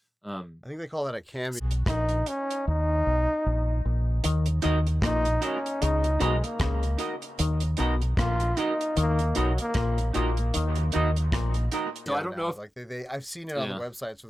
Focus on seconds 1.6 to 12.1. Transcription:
Already playing: fingered electric bass B1
1.71 closed hi-hat
1.86 fingered electric bass A#1, trombone D#4, kick, cross-stick, closed hi-hat
2.09 closed hi-hat
2.26 trombone C#4, closed hi-hat
2.51 closed hi-hat
2.67 fingered electric bass D#2, trombone D#4
3.07 fingered electric bass B1
3.46 fingered electric bass A#1
3.85 fingered electric bass A#1
4.24 fingered electric bass D#2, clav D#3, closed hi-hat
4.46 closed hi-hat
4.62 fingered electric bass D#2, clav D#3, clean electric guitar D#4 F#4 A#4 D#5, closed hi-hat
4.87 closed hi-hat
5.02 fingered electric bass A#1, clav A#2, trombone D#4, kick, cross-stick, closed hi-hat
5.25 closed hi-hat
5.41 trombone C#4, clean electric guitar D#4 F#4 A#4 D#5, closed hi-hat
5.66 closed hi-hat
5.82 fingered electric bass C#2, clav C#3, trombone D#4, closed hi-hat
6.04 closed hi-hat
6.20 fingered electric bass B1, clav B2, trombone G#3, clean electric guitar D#4 F#4 A#4 D#5, closed hi-hat
6.42 trombone A#3, muted clean electric guitar stroke, closed hi-hat
6.60 fingered electric bass C#2, clav C#3, kick, cross-stick, closed hi-hat
6.83 closed hi-hat
6.98 clean electric guitar D#4 F#4 A#4 D#5, closed hi-hat
7.22 closed hi-hat
7.39 fingered electric bass D#2, clav D#3, closed hi-hat
7.60 closed hi-hat
7.77 fingered electric bass B1, clav B2, clean electric guitar D#4 F#4 A#4 D#5, closed hi-hat
8.01 closed hi-hat
8.17 fingered electric bass A#1, clav A#2, trombone F4, kick, cross-stick, closed hi-hat
8.40 closed hi-hat
8.57 clean electric guitar D#4 F#4 A#4 D#5, trombone D#4, closed hi-hat
8.81 closed hi-hat
8.96 fingered electric bass D#2, clav D#3, trombone A#3, closed hi-hat
9.19 closed hi-hat
9.35 fingered electric bass B1, clav B2, trombone F#3, clean electric guitar D#4 F#4 A#4 D#5, closed hi-hat
9.58 trombone A#3, muted clean electric guitar stroke, closed hi-hat
9.74 fingered electric bass A#1, clav A#2, kick, cross-stick, closed hi-hat
9.98 closed hi-hat
10.13 fingered electric bass A#1, clav A#2, clean electric guitar D#4 F#4 A#4 D#5, closed hi-hat
10.37 closed hi-hat
10.54 fingered electric bass D#2, clav D#3, closed hi-hat
10.75 closed hi-hat
10.92 fingered electric bass D#2, clav D#3, clean electric guitar D#4 F#4 A#4 D#5, closed hi-hat
11.16 closed hi-hat
11.32 fingered electric bass A#1, clav A#2, kick, cross-stick, closed hi-hat
11.54 closed hi-hat
11.71 clean electric guitar D#4 F#4 A#4 D#5, closed hi-hat
11.96 closed hi-hat

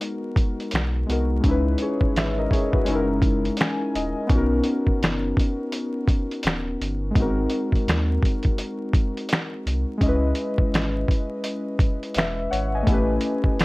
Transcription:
Already playing: synth keys G#3 B3 D#4 F#4 A#4
0.01 closed hi-hat
0.36 kick, closed hi-hat
0.60 closed hi-hat
0.71 sub bass B1, snare, closed hi-hat
0.76 finger snap
1.07 sub bass C2, synth keys G#3 B3 D#4 F#4, closed hi-hat
1.12 synth keys A#4
1.40 synth keys G#3 C#4, kick, closed hi-hat
1.44 sub bass C#2, synth keys D#4
1.48 synth keys E4 B4
1.78 synth keys C#5, closed hi-hat
1.82 synth keys G#4
2.01 kick
2.16 sub bass G#1, synth keys B4 E5, finger snap, snare, closed hi-hat
2.38 synth keys A#4 D#5
2.51 synth keys G#4 C#5, kick, closed hi-hat
2.72 synth keys F#4 B4, kick
2.85 sub bass F#1, synth keys G#3 C#4, closed hi-hat
2.90 synth keys D#4 E4
2.95 synth keys A#4
3.22 kick, closed hi-hat
3.45 closed hi-hat
3.57 synth keys G#5, snare, closed hi-hat
3.62 finger snap
3.95 sub bass D#1, synth keys D#5, closed hi-hat
4.27 sub bass B1, synth keys B3 C#4, kick, closed hi-hat
4.32 synth keys D#4 F#4
4.37 synth keys A#4
4.64 closed hi-hat
4.87 kick
5.01 sub bass F#1, finger snap, snare, closed hi-hat
5.37 kick, closed hi-hat
5.72 closed hi-hat
6.08 kick, closed hi-hat
6.31 closed hi-hat
6.43 sub bass D#1, snare, closed hi-hat
6.48 finger snap
6.80 sub bass G1, closed hi-hat
7.11 synth keys G#3 B3
7.15 sub bass G#1, synth keys D#4 F#4, kick, closed hi-hat
7.20 synth keys C4 A#4
7.50 closed hi-hat
7.72 kick, closed hi-hat
7.87 sub bass D#2, finger snap, snare, closed hi-hat
8.23 kick, closed hi-hat
8.43 kick, closed hi-hat
8.58 closed hi-hat
8.93 kick, closed hi-hat
9.17 closed hi-hat
9.29 snare, closed hi-hat
9.34 finger snap
9.66 sub bass C2, closed hi-hat
9.98 sub bass C#2, synth keys G#3 C#4, kick, closed hi-hat
10.03 synth keys E4 D#5
10.08 synth keys B4
10.35 closed hi-hat
10.58 kick
10.73 sub bass G#1, finger snap, snare, closed hi-hat
11.08 kick, closed hi-hat
11.44 closed hi-hat
11.79 kick, closed hi-hat
12.03 closed hi-hat
12.14 sub bass E1, synth keys B4 E5, snare, closed hi-hat
12.19 finger snap
12.51 sub bass G#1, synth keys C#5 F#5, closed hi-hat
12.75 synth keys D#5 G#5
12.83 synth keys A3 B3
12.87 sub bass A1, synth keys E4 G4, kick, closed hi-hat
12.92 synth keys C#4 B4
13.21 closed hi-hat
13.44 kick
13.59 sub bass E1, finger snap, snare, closed hi-hat

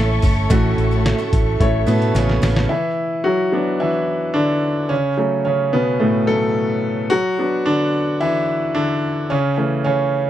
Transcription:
Already playing: fingered electric bass A1, grand piano A2 A3 E4 A4 C#5, steel-string acoustic guitar A3 C#4 E4 A4, string section A4 C#5 E5 C#6
0.22 fingered electric bass G1, steel-string acoustic guitar A3 C#4 E4 A4, kick, open hi-hat
0.50 fingered electric bass A1, steel-string acoustic guitar A2 E3 A3 C#4 E4 A4, grand piano A2 A3 E4 F#4, kick, closed hi-hat
0.78 fingered electric bass A1, closed hi-hat
0.91 steel-string acoustic guitar A3 C#4 E4 A4
1.06 snare, closed hi-hat
1.19 steel-string acoustic guitar A3 C#4 E4 A4
1.33 fingered electric bass A1, kick, closed hi-hat
1.60 fingered electric bass A1, grand piano A3 E4 C#5, kick, closed hi-hat
1.87 fingered electric bass A2, grand piano B2 B3, steel-string acoustic guitar A3 C#4 E4 A4, closed hi-hat
2.02 closed hi-hat
2.14 fingered electric bass A1, grand piano C#3 C#4, steel-string acoustic guitar A3 C#4 E4 A4, snare, closed hi-hat
2.29 snare
2.42 fingered electric bass A1, steel-string acoustic guitar A3 C#4 E4 A4, snare, open hi-hat
2.56 snare
2.69 grand piano E3 E4
3.24 grand piano F#3 F#4
3.52 grand piano F#3 B3 D4
3.80 grand piano E3 E4
4.34 grand piano D3 D4
4.89 grand piano C#3 C#4
5.18 grand piano F#3 A3 C#4
5.45 grand piano C#3 C#4
5.73 grand piano B2 B3
6.00 grand piano A2 A3
6.27 grand piano F#3 A3 C#4 A4
7.10 grand piano F#3 F#4
7.39 grand piano F#3 B3 D4
7.66 grand piano D3 D4
8.21 grand piano E3 E4
8.75 grand piano D3 D4
9.30 grand piano C#3 C#4
9.57 grand piano E3 A3 C#4
9.84 grand piano C#3 C#4

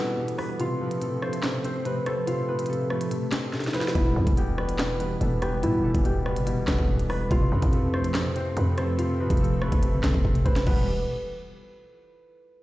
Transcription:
Already playing: grand piano B2 E3 G3 B3 B4, analog synth pad E3 G3 B3 G4, harp E4 G4 A4 B4
0.17 grand piano B2
0.28 closed hi-hat
0.38 grand piano B4, harp B4, cross-stick, open hi-hat
0.59 grand piano C3, analog synth pad F3 A3 C4 A4, harp F4, closed hi-hat
0.81 grand piano F3, harp B4
0.91 closed hi-hat
1.01 grand piano C3, harp A4, closed hi-hat
1.22 grand piano A3, harp C5, cross-stick
1.33 closed hi-hat
1.43 grand piano C3, snare, clap
1.64 grand piano C4, harp C5, closed hi-hat
1.85 grand piano C3, harp B4, closed hi-hat
2.06 harp A4, grand piano C5, cross-stick, closed hi-hat
2.27 grand piano C3, harp F4, closed hi-hat
2.48 grand piano F3, harp B4
2.59 closed hi-hat
2.66 grand piano C3, harp A4, closed hi-hat
2.73 closed hi-hat
2.90 grand piano A3, harp B4, cross-stick
3.01 closed hi-hat
3.11 grand piano C3, closed hi-hat
3.32 grand piano C4, harp A4, snare, clap, closed hi-hat
3.53 grand piano C3, snare
3.60 snare, closed hi-hat
3.67 snare
3.74 harp B4, grand piano C5, snare, closed hi-hat, open hi-hat
3.81 snare
3.88 snare
3.95 808-style bass E1, grand piano B2, analog synth pad E3 G3 B3 G4, harp E4, kick, closed hi-hat
4.16 808-style bass E2, grand piano E3, harp A4
4.27 808-style bass E1, kick, closed hi-hat
4.37 grand piano B2, harp G4, closed hi-hat
4.58 grand piano G3, harp B4, cross-stick
4.69 closed hi-hat
4.78 grand piano B2, snare, clap
4.99 grand piano B3, harp B4, closed hi-hat
5.21 808-style bass E1, grand piano B2, harp A4, closed hi-hat
5.42 harp G4, grand piano B4, cross-stick, closed hi-hat
5.63 808-style bass B2, grand piano B2, harp E4, closed hi-hat
5.79 808-style bass E1
5.84 grand piano E3, harp A4
5.95 808-style bass E1, kick, closed hi-hat
6.05 grand piano B2, harp G4, closed hi-hat
6.26 grand piano G3, harp B4, cross-stick
6.36 808-style bass G1, closed hi-hat
6.46 grand piano B2, closed hi-hat
6.52 808-style bass E1
6.67 808-style bass E1, grand piano B3, harp A4, kick, snare, clap, closed hi-hat
6.78 808-style bass E1, kick
6.88 grand piano B2
6.99 closed hi-hat
7.09 harp B4, grand piano B4, cross-stick, open hi-hat
7.31 808-style bass F1, grand piano C3, analog synth pad F3 A3 C4 A4, harp F4, kick, closed hi-hat
7.52 808-style bass F2, grand piano F3, harp B4
7.62 808-style bass F2, kick, closed hi-hat
7.72 grand piano C3, harp A4, closed hi-hat
7.94 grand piano A3, harp C5, cross-stick
8.04 closed hi-hat
8.14 grand piano C3, snare, clap
8.36 grand piano C4, harp C5, closed hi-hat
8.56 808-style bass F2, grand piano C3, harp B4, closed hi-hat
8.78 harp A4, grand piano C5, cross-stick, closed hi-hat
8.98 grand piano C3, harp F4, closed hi-hat
9.20 grand piano F3, harp B4
9.30 808-style bass F1, kick, closed hi-hat
9.37 grand piano C3, harp A4, closed hi-hat
9.44 closed hi-hat
9.61 grand piano A3, harp B4, cross-stick
9.72 808-style bass F1, kick, closed hi-hat
9.83 grand piano C3, closed hi-hat
9.93 808-style bass G1
10.03 808-style bass F1, grand piano C4, harp A4, kick, snare, clap, closed hi-hat
10.14 808-style bass F1, kick
10.25 808-style bass F1, grand piano C3, kick
10.35 closed hi-hat
10.45 808-style bass F1, harp B4, grand piano C5, kick, closed hi-hat, open hi-hat
10.56 snare
10.67 808-style bass E1, grand piano B2 E3 G3 B3, analog synth pad E3 G3 B3 G4, harp B4, kick, crash

